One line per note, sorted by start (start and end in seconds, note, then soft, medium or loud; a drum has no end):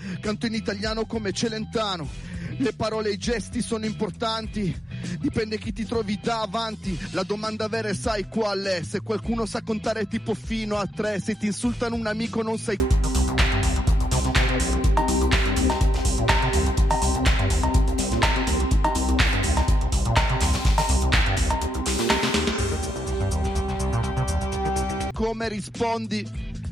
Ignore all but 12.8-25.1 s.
12.80 25.11 C4 medium
12.80 25.11 G4 medium
12.80 25.11 G5 medium
12.80 25.11 C6 medium
12.80 closed hi-hat soft
12.91 12.95 C2 medium
12.91 kick loud
12.91 closed hi-hat medium
13.04 13.07 D#3 medium
13.04 closed hi-hat soft
13.04 open hi-hat medium
13.15 13.22 C2 medium
13.15 13.32 C2 loud
13.15 closed hi-hat medium
13.15 open hi-hat loud
13.28 13.37 C2 medium
13.28 closed hi-hat soft
13.39 13.46 C2 loud
13.39 kick loud
13.39 snare loud
13.39 clap loud
13.39 closed hi-hat medium
13.52 13.61 G2 medium
13.52 closed hi-hat soft
13.63 13.81 C2 medium
13.63 13.74 D#2 medium
13.63 kick medium
13.63 closed hi-hat medium
13.63 open hi-hat loud
13.76 13.80 C2 loud
13.76 closed hi-hat soft
13.87 13.92 D2 medium
13.87 kick loud
13.87 closed hi-hat medium
14.00 14.07 C2 medium
14.00 closed hi-hat soft
14.11 14.29 C2 loud
14.11 14.19 C3 loud
14.11 snare soft
14.11 closed hi-hat medium
14.11 open hi-hat loud
14.24 14.31 C3 medium
14.24 snare soft
14.24 closed hi-hat soft
14.35 14.47 C3 loud
14.35 kick loud
14.35 snare loud
14.35 clap loud
14.35 closed hi-hat medium
14.49 14.58 C3 loud
14.49 closed hi-hat soft
14.60 14.78 A#1 loud
14.60 14.71 C2 medium
14.60 closed hi-hat medium
14.60 open hi-hat loud
14.73 14.79 C2 medium
14.73 closed hi-hat soft
14.84 14.88 C2 medium
14.84 kick loud
14.84 closed hi-hat medium
14.97 15.01 D#3 medium
14.97 closed hi-hat soft
14.97 cowbell medium
15.08 15.16 C2 medium
15.08 15.26 C2 loud
15.08 closed hi-hat medium
15.08 open hi-hat loud
15.21 15.31 C2 medium
15.21 closed hi-hat soft
15.32 kick loud
15.32 snare loud
15.32 clap loud
15.32 closed hi-hat medium
15.32 open hi-hat medium
15.46 15.55 G2 medium
15.46 closed hi-hat soft
15.56 15.74 C2 medium
15.56 15.68 D#2 medium
15.56 closed hi-hat medium
15.56 open hi-hat loud
15.70 15.73 C2 loud
15.70 snare medium
15.70 closed hi-hat soft
15.70 cowbell soft
15.81 15.85 D2 medium
15.81 kick loud
15.81 closed hi-hat medium
15.94 16.00 C2 medium
15.94 snare medium
15.94 closed hi-hat soft
16.05 16.23 C2 loud
16.05 16.16 C2 medium
16.05 kick medium
16.05 closed hi-hat medium
16.05 open hi-hat loud
16.18 16.27 A#2 medium
16.18 closed hi-hat soft
16.29 16.37 C2 medium
16.29 kick loud
16.29 snare loud
16.29 clap loud
16.29 closed hi-hat medium
16.29 cowbell medium
16.42 16.49 C3 loud
16.42 closed hi-hat soft
16.53 16.71 C2 medium
16.53 16.64 D#2 medium
16.53 closed hi-hat medium
16.53 open hi-hat loud
16.66 16.70 C2 medium
16.66 closed hi-hat soft
16.77 16.82 C2 medium
16.77 kick loud
16.77 closed hi-hat medium
16.90 16.95 D#3 medium
16.90 closed hi-hat soft
16.90 open hi-hat medium
16.90 cowbell medium
17.02 17.09 C2 medium
17.02 17.20 C2 loud
17.02 closed hi-hat medium
17.02 open hi-hat loud
17.15 17.24 C2 medium
17.15 closed hi-hat soft
17.15 closed hi-hat medium
17.26 17.33 C2 loud
17.26 kick loud
17.26 snare loud
17.26 clap loud
17.26 closed hi-hat medium
17.39 17.48 G2 medium
17.39 closed hi-hat soft
17.50 17.68 C2 medium
17.50 17.61 D#2 medium
17.50 kick medium
17.50 closed hi-hat medium
17.50 open hi-hat loud
17.63 17.67 C2 loud
17.63 closed hi-hat medium
17.63 cowbell soft
17.74 17.79 D2 medium
17.74 kick loud
17.74 closed hi-hat medium
17.88 17.94 C2 medium
17.88 closed hi-hat soft
17.98 18.10 C2 medium
17.98 18.16 C2 loud
17.98 snare soft
17.98 closed hi-hat medium
17.98 open hi-hat loud
18.12 18.21 A#2 medium
18.12 snare soft
18.12 closed hi-hat medium
18.23 18.30 C2 medium
18.23 kick loud
18.23 snare loud
18.23 clap loud
18.23 closed hi-hat medium
18.23 cowbell medium
18.36 18.42 C3 loud
18.36 closed hi-hat soft
18.47 18.65 C2 medium
18.47 18.58 D#2 medium
18.47 closed hi-hat medium
18.47 open hi-hat loud
18.60 18.64 C2 medium
18.60 closed hi-hat medium
18.71 18.76 C2 medium
18.71 kick loud
18.71 closed hi-hat medium
18.84 18.88 D#3 medium
18.84 closed hi-hat soft
18.84 cowbell medium
18.95 19.03 C2 medium
18.95 19.13 C2 loud
18.95 closed hi-hat medium
18.95 open hi-hat loud
19.09 19.18 C2 medium
19.09 closed hi-hat soft
19.09 closed hi-hat medium
19.19 kick loud
19.19 snare loud
19.19 clap loud
19.19 closed hi-hat medium
19.19 open hi-hat medium
19.33 19.42 G2 medium
19.33 closed hi-hat soft
19.43 19.62 C2 medium
19.43 19.55 D#2 medium
19.43 closed hi-hat medium
19.43 open hi-hat medium
19.57 19.61 C2 loud
19.57 snare medium
19.57 closed hi-hat medium
19.57 cowbell soft
19.68 19.72 D2 medium
19.68 kick loud
19.68 closed hi-hat medium
19.81 19.87 C2 medium
19.81 closed hi-hat soft
19.92 20.10 C2 loud
19.92 20.03 C2 medium
19.92 kick medium
19.92 closed hi-hat medium
19.92 open hi-hat loud
20.05 20.15 A#2 medium
20.05 closed hi-hat medium
20.16 20.24 C2 medium
20.16 kick loud
20.16 snare loud
20.16 clap loud
20.16 closed hi-hat medium
20.16 cowbell medium
20.30 20.36 C3 loud
20.30 closed hi-hat soft
20.40 20.58 C2 medium
20.40 20.52 D#2 medium
20.40 snare loud
20.40 open hi-hat medium
20.40 open hi-hat loud
20.54 20.57 C2 medium
20.54 snare loud
20.54 closed hi-hat medium
20.54 open hi-hat medium
20.65 20.69 C2 medium
20.65 kick loud
20.65 snare loud
20.65 closed hi-hat medium
20.65 open hi-hat medium
20.78 20.82 D#3 medium
20.78 snare loud
20.78 open hi-hat medium
20.78 cowbell medium
20.89 20.96 C2 medium
20.89 21.07 C2 loud
20.89 closed hi-hat medium
20.89 open hi-hat loud
21.01 21.11 C2 medium
21.01 closed hi-hat soft
21.01 closed hi-hat medium
21.13 21.20 C2 loud
21.13 kick loud
21.13 snare loud
21.13 clap loud
21.13 closed hi-hat medium
21.26 21.35 G2 medium
21.26 closed hi-hat soft
21.37 21.55 C2 medium
21.37 21.48 D#2 medium
21.37 kick medium
21.37 closed hi-hat medium
21.37 open hi-hat loud
21.50 21.54 C2 loud
21.50 closed hi-hat medium
21.50 closed hi-hat soft
21.50 cowbell soft
21.61 21.66 D2 medium
21.61 closed hi-hat medium
21.74 21.81 C2 medium
21.74 closed hi-hat soft
21.86 21.97 C2 medium
21.86 snare loud
21.86 open hi-hat medium
21.86 open hi-hat loud
21.98 22.08 A#2 medium
21.98 snare loud
21.98 closed hi-hat medium
21.98 open hi-hat medium
22.10 22.17 C2 medium
22.10 snare medium
22.10 snare loud
22.10 clap loud
22.10 closed hi-hat medium
22.10 open hi-hat medium
22.10 cowbell medium
22.22 22.29 C3 loud
22.22 snare medium
22.22 closed hi-hat soft
22.22 open hi-hat medium
22.34 22.45 D#2 medium
22.34 snare medium
22.34 closed hi-hat medium
22.34 open hi-hat loud
22.47 22.51 C2 medium
22.47 snare medium
22.47 snare soft
22.47 closed hi-hat medium
22.58 25.11 C2 medium
22.58 22.63 C2 medium
22.58 25.11 G3 medium
22.58 25.11 G4 medium
22.58 closed hi-hat medium
22.58 crash medium
22.58 sub drop medium
22.58 shaker soft
22.71 22.75 D#3 medium
22.71 closed hi-hat soft
22.71 shaker soft
22.83 22.90 C2 medium
22.83 closed hi-hat medium
22.83 shaker medium
22.96 23.05 C2 medium
22.96 closed hi-hat soft
22.96 shaker soft
23.06 23.14 C2 loud
23.06 open hi-hat medium
23.06 shaker soft
23.20 23.29 G2 medium
23.20 closed hi-hat soft
23.20 shaker soft
23.31 23.42 D#2 medium
23.31 closed hi-hat medium
23.31 shaker medium
23.44 23.48 C2 loud
23.44 snare soft
23.44 shaker soft
23.55 23.59 D2 medium
23.55 closed hi-hat medium
23.55 shaker soft
23.68 23.74 C2 medium
23.68 snare soft
23.68 shaker soft
23.79 23.90 C2 medium
23.79 closed hi-hat medium
23.79 shaker medium
23.92 24.02 A#2 medium
23.92 shaker soft
24.03 24.11 C2 medium
24.03 closed hi-hat medium
24.03 shaker soft
24.17 24.23 C3 loud
24.17 shaker soft
24.28 24.39 D#2 medium
24.28 closed hi-hat medium
24.28 shaker medium
24.41 24.45 C2 medium
24.41 closed hi-hat soft
24.41 shaker soft
24.52 24.56 C2 medium
24.52 closed hi-hat medium
24.52 shaker soft
24.65 24.69 D#3 medium
24.65 closed hi-hat soft
24.65 shaker soft
24.76 24.83 C2 medium
24.76 closed hi-hat medium
24.76 shaker medium
24.89 24.98 C2 medium
24.89 closed hi-hat soft
24.89 shaker soft
25.00 25.07 C2 loud
25.00 closed hi-hat medium
25.00 shaker soft